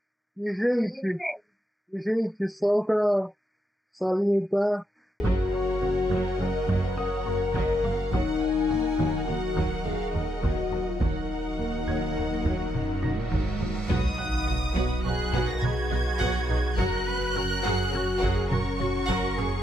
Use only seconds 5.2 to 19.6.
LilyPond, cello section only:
\new Staff \with { instrumentName = "Cello section" } { \clef bass \time 5/4 \key ees \minor \tempo 4 = 104 ges,8 r8 ges,8 ges,8 ges,8 ges,8 ges,8 ges,8 ges,8 ges,8 | ees,8 r8 ees,8 ees,8 ees,8 ees,8 ees,8 ees,8 ees,8 ees,8 | ees,8 r8 ees,2 ges,8. bes,16 aes,4 | r2 aes'4 fis'2 |
bes'8 ces''8 bes'8 aes'8 ges'8 aes'8 bes'8 ges'8 bes'8 aes'8 | }